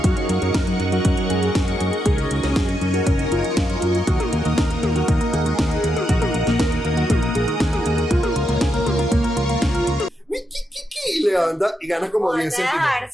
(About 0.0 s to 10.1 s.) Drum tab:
HH |xxxxxxxxxxxxxxxx|xxxxxxxxxxxxxxxx|xxxxxxxxxxxxxxxx|xxxxxxxxxxxxxxxx|
SD |----o-------o---|---oo-------o---|----o-------o---|---oo-------o---|
T1 |----------------|----------------|-o----o--------o|-o------o----o--|
BD |o---o---o---o---|o---o---o---o---|o---o---o---o---|o---o---o---o---|

HH |xxxxxxxxxxxxxxxx|
SD |----o-------o---|
T1 |-o----o--------o|
BD |o---o---o---o---|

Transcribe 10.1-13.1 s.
wiki, kiki", y y gana como 10 Te debe haber centímetros.